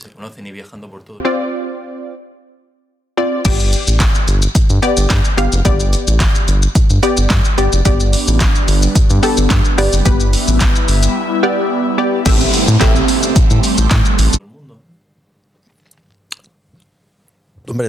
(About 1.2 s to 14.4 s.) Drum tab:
CC |----------------|x---------------|----------------|----------------|
HH |----------------|x-x-x-x-x-x-x-x-|x-x-x-x-x-x-x-x-|x-o-x-o-x-o-x-o-|
SH |----------------|xxxxxxxxxxxxxxxx|xxxxxxxxxxxxxxxx|xxxxxxxxxxxxxxxx|
CP |----------------|----x-------x---|----x-------x---|----x-------x---|
SD |----------------|----o-------o---|----o-------o---|----o-------o---|
BD |----------------|o---o---o---o---|o---o---o---o---|o---o---o---o---|

CC |----------------|x---------------|
HH |x-o-x-o---------|x-o-x-o-x-o-x-o-|
SH |xxxxxxxx--------|xxxxxxxxxxxxxxxx|
CP |----x-----------|----x-------x---|
SD |----o-----------|----o-------o---|
BD |o---o-----------|o---o---o---o---|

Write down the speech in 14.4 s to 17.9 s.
el mundo? Hombre,